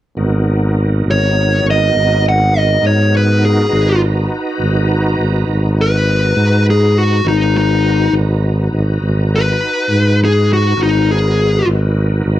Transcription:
0.17 G#1 B3 D#4 F#4 A#4
1.05 G#1
1.11 C#5
1.64 G#1
1.71 D#5
1.94 G#1
2.29 F#5
2.58 D#5
2.82 G#2
2.87 C#5
3.17 B4
3.45 G#4
3.69 G#1 D#4 F#4 B4 A#5
4.60 G#1
5.18 G#1
5.47 G#1
5.81 B4
6.36 G#2
6.70 G#4
6.98 F#4
7.24 G#1 D#4 F#4 B4 A#5
7.28 D#4
7.57 D#4
8.13 G#1
8.72 G#1
9.01 G#1
9.36 B4
9.89 G#2
10.25 G#4
10.53 F#4
10.76 G#1 D#4 F#4 A#4 B4
10.83 D#4
11.11 G#4
11.65 G#1
12.25 G#1

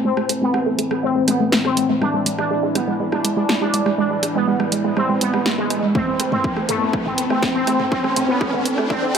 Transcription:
Already playing: A2 E3 A3 C4 E4 C5 A5 B5, riser
0.05 A3 C4 A4
0.17 A3, cross-stick
0.29 A3, closed hi-hat
0.42 A3 B3
0.54 A3, cross-stick
0.66 A3
0.79 A3, closed hi-hat
0.91 A3, cross-stick
1.03 A3 C4
1.16 A3
1.28 A3 B3, cross-stick, closed hi-hat
1.40 A3
1.52 A3, snare
1.65 A3 C4, cross-stick
1.77 A3, closed hi-hat
1.89 A3
2.01 G#3 D4 E4 B4 E5 G#5, cross-stick
2.14 G#3
2.26 G#3, closed hi-hat
2.38 G#3 D4, cross-stick
2.51 G#3
2.63 G#3
2.70 G#5
2.75 G#3 B3, cross-stick, closed hi-hat
2.88 G#3
3.00 G#3
3.12 G#3 D4, cross-stick
3.24 G#3, closed hi-hat
3.37 G#3 D4
3.49 G#3, cross-stick, snare
3.61 G#3 D4
3.74 G#3, closed hi-hat
3.86 G#3, cross-stick
3.98 G#3 D4 D5
4.11 G#3
4.23 G#3, cross-stick, closed hi-hat
4.35 G#3 B3
4.47 G#3
4.60 G#3, cross-stick
4.72 G#3, closed hi-hat
4.84 G#3
4.97 G#3 C4, cross-stick
5.09 G#3
5.21 G#3 B3, closed hi-hat
5.34 G#3, cross-stick
5.46 G#3, snare
5.58 G#3
5.70 G#3, cross-stick, closed hi-hat
5.83 G#3
5.95 A3 C4 C5, kick, mid tom
6.07 C4
6.15 A5
6.20 A3, cross-stick, closed hi-hat
6.32 A3 C4, mid tom
6.44 C4, kick
6.57 A3, cross-stick
6.69 A3, closed hi-hat, mid tom
6.81 C4
6.93 A3, kick, cross-stick
7.06 A3 C4, mid tom
7.18 C4, closed hi-hat
7.30 A3 C4, cross-stick
7.43 A3, kick, snare, mid tom
7.55 C4
7.67 A3, cross-stick, closed hi-hat
7.79 A3, mid tom
7.92 C4 A4, kick
8.04 A3, cross-stick
8.16 A3, closed hi-hat, mid tom
8.29 B3 C4
8.41 A3, kick, cross-stick
8.53 A3, mid tom
8.65 C4, closed hi-hat
8.78 A3, cross-stick
8.90 A3 C4, kick, mid tom
9.02 C4

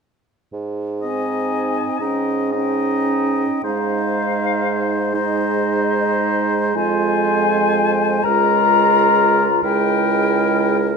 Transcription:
0.53 G#2
1.00 C4 D#4 D#5
1.04 G#5
2.00 G#2 C#4 D#4 D#5 G5
2.52 C#4 D#4 D#5
2.57 G5
3.63 G#2 G#3 D#4 C5 F5
5.14 G#3 D#4 C5 D#5
6.74 F2 G#3 F4 C5 G#5
8.23 C#2 G#3 F4 A#4 A#5
9.62 C#2 G#3 E4 A#4 G5

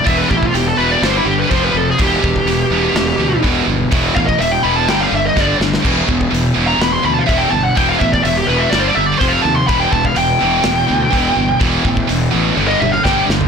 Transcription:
0.05 E1 E2 B2 E3 E5, kick, open hi-hat
0.18 B4
0.28 A1 E2 B2 G4, kick
0.37 E4
0.43 F4, kick
0.54 E1 E2 B2 G4, open hi-hat
0.66 A4
0.77 E1 E2 B2 E3 B4
0.91 D5
1.02 G1 G2 D3 G3 C5, snare, open hi-hat
1.17 E4
1.26 G1 G2 D3 G4
1.39 B4
1.50 F1 F2 C3 F3 C5, kick, open hi-hat
1.64 B4
1.74 F1 F2 C3 A4
1.91 G#4
1.98 E1 E2 B2 E3 G4, kick, open hi-hat
2.22 E1 E2 B2, kick
2.36 kick
2.46 E1 E2 B2, open hi-hat
2.70 E1 E2 B2 E3
2.94 E1 E2 B2, snare, open hi-hat
2.99 E3
3.18 D2 E2 B2
3.42 E1 E2 B2 E3, kick, open hi-hat
3.67 G1 E2 B2
3.91 E1 E2 B2 E3, kick, open hi-hat
4.15 A1 E2 B2 F5, kick
4.26 D#5, kick
4.40 E1 E2 B2 E5, open hi-hat
4.51 G5
4.63 E1 E2 B2 E3 B5
4.76 A5
4.88 G1 G2 D3 G3 G5, snare, open hi-hat
5.00 F5
5.12 G1 G2 D3 E5
5.26 D#5
5.35 G1 G2 D3 G3, kick, snare
5.40 D5
5.60 G1 G2 D3, snare
5.74 snare
5.84 E1 E2 B2 E3, kick, crash
6.08 E1 E2 B2, kick
6.21 kick
6.31 E1 E2 B2, open hi-hat
6.55 E1 E2 B2 E3
6.68 A#5
6.79 E1 E2 B2 E3 B5, snare, open hi-hat
6.93 C6
7.04 D2 E2 B2 B5
7.14 A5
7.18 F5
7.26 E1 E2 B2 E3 E5, kick, open hi-hat
7.38 G5
7.51 G1 E2 B2 A5
7.64 F#5
7.76 E1 E2 B2 E3 G5, kick, open hi-hat
7.89 F5
7.99 A1 E2 B2 E5, kick
8.13 D5, kick
8.23 E1 E2 B2 E5, open hi-hat
8.37 G4
8.47 E1 E2 B2 E3 B4
8.58 E5
8.70 G1 G2 D3 G3 D5, snare, open hi-hat
8.79 C5
8.88 D5
8.95 G1 G2 D3 E5
9.06 D5
9.18 F1 F2 C3 F3 C5, kick, open hi-hat
9.28 F5
9.42 D#2 F2 C3 A5
9.55 C6
9.67 E1 E2 B2 E3 B5, kick, open hi-hat
9.80 G5
9.92 E1 E2 B2 A5, kick
10.05 F5, kick
10.15 E1 E2 B2 G5, open hi-hat
10.38 E2 B2 E3
10.43 E1
10.64 E1 E2 B2 E3, snare, open hi-hat
10.87 D2 E2 B2
11.11 E1 E2 B2 E3, kick, open hi-hat
11.36 G1 E2 B2
11.59 E1 E2 B2 E3, kick, open hi-hat
11.84 A1 E2 B2, kick
11.97 kick
12.08 E1 E2 B2, open hi-hat
12.31 A1 E2 B2 E3
12.56 G1 G2 D3 G3, high tom
12.68 D#5
12.79 G1 G2 D3 E5, mid tom
12.91 F5, mid tom
13.03 G1 G2 D3 G3 G5, kick, snare
13.28 G1 G2 D3, snare
13.41 floor tom

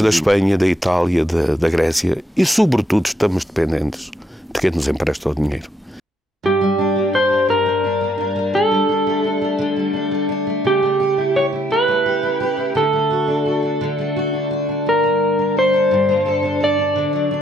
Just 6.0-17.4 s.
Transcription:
6.43 G2 G4
6.61 G3
6.78 D4
6.96 A#3
7.13 D4 C5
7.30 A#3
7.48 G2 A#4
7.66 G3
7.84 D4
8.01 A#3
8.18 D4
8.36 A#3
8.54 D3 A4
8.71 G3
8.89 D4
9.07 A3
9.24 D4
9.41 A3
9.59 D3
9.76 G3
9.93 D4
10.11 A3
10.29 D4
10.47 A3
10.65 C#3 G4
10.82 A3
11.00 G4
11.18 E4
11.36 G4 C#5
11.53 E4
11.70 C#3 B4
11.88 A3
12.06 G4
12.23 E4
12.40 G4
12.57 E4
12.75 D3 A4
12.93 A3
13.10 F#4
13.28 D4
13.46 F#4
13.63 D4
13.81 D3
13.98 A3
14.16 F#4
14.33 D4
14.51 F#4
14.69 D4
14.86 G2 A#4
15.03 A#3
15.39 D4
15.57 A4 C5
15.73 D4
15.91 G2
16.09 A#3
16.26 A4
16.42 D4
16.60 A4 D5
16.78 D4
16.96 D3
17.13 F#3
17.31 D4

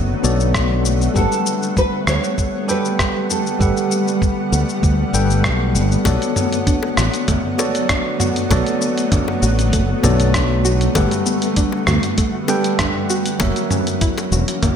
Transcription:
Already playing: F#1 D3 F#3 A3 B3 F#4 A4 C#5 D5 F#5
0.23 B1 B3 F#4 A4 C#5 D5, shaker
0.40 shaker
0.55 kick, cross-stick, shaker
0.85 shaker
1.02 shaker
1.14 G1 G3 B3 G4 A4 B4 F#5, kick, shaker
1.18 A4
1.32 shaker
1.47 shaker
1.63 shaker
1.77 B4, kick, shaker
2.07 D2 C#5, cross-stick, shaker
2.24 shaker
2.38 kick, shaker
2.68 G3 G4 A4 B4 G5, shaker
2.85 shaker
2.99 kick, cross-stick, shaker
3.30 A4, shaker
3.47 shaker
3.59 G1 G3 G4 A4 B4 F#5, kick, shaker
3.77 shaker
3.92 shaker
4.08 shaker
4.22 kick, shaker
4.52 D2, shaker
4.69 shaker
4.83 D2, kick, shaker
5.13 G1 G3 G4 A4 B4 G5, shaker
5.30 shaker
5.44 B1, kick, cross-stick, shaker
5.75 G1, shaker
5.92 shaker
6.04 B1 D3 F#3 A3 B3 F#4 A4 C#5 D5, kick, closed hi-hat, high bongo, shaker
6.22 closed hi-hat, shaker
6.36 B3, mid tom, shaker
6.53 closed hi-hat, shaker
6.67 D4, kick, closed hi-hat, shaker
6.83 high bongo
6.97 A1 F#4, cross-stick, shaker
7.14 closed hi-hat, shaker
7.28 A3, kick, closed hi-hat, mid tom, shaker
7.58 B3 F#4 A4 C#5 D5, high bongo, shaker
7.75 closed hi-hat, shaker
7.89 D4, kick, cross-stick, closed hi-hat, shaker
8.20 F#4, mid tom, shaker
8.36 closed hi-hat, shaker
8.49 B1 A3 B3 F#4 A4 C#5 D5, kick, closed hi-hat, high bongo, shaker
8.67 closed hi-hat, shaker
8.81 B3, shaker
8.98 closed hi-hat, shaker
9.12 D4, kick, closed hi-hat, mid tom, shaker
9.28 high bongo
9.42 A1 F#4, shaker
9.59 closed hi-hat, shaker
9.73 F#1 A3, kick, closed hi-hat, shaker
10.03 B1 B3 F#4 A4 C#5 D5, mid tom, high bongo, shaker
10.20 closed hi-hat, shaker
10.34 D4, kick, cross-stick, closed hi-hat, shaker
10.65 F#4, shaker
10.81 closed hi-hat, shaker
10.94 G1 G3 A3 G4 A4 B4 F#5, kick, closed hi-hat, mid tom, high bongo, shaker
11.11 closed hi-hat, shaker
11.26 B3, shaker
11.42 closed hi-hat, shaker
11.56 D4, kick, closed hi-hat, shaker
11.72 high bongo
11.87 D2 F#4, cross-stick, mid tom, shaker
12.03 closed hi-hat, shaker
12.18 A3, kick, closed hi-hat, shaker
12.48 G3 B3 G4 A4 B4 G5, high bongo, shaker
12.64 closed hi-hat, shaker
12.79 D4, kick, cross-stick, closed hi-hat, mid tom, shaker
13.10 F#4, shaker
13.26 closed hi-hat, shaker
13.39 F#1 E3 F#3 A#3 C#4 F#4 A#4 C#5 E5, kick, closed hi-hat, high bongo, shaker
13.56 closed hi-hat, shaker
13.70 C#4, mid tom, shaker
13.87 closed hi-hat, shaker
14.01 E4, kick, closed hi-hat, shaker
14.18 closed hi-hat, high bongo, shaker
14.32 E1 F#4, shaker
14.48 closed hi-hat, shaker
14.63 A#3, kick, closed hi-hat, mid tom, shaker

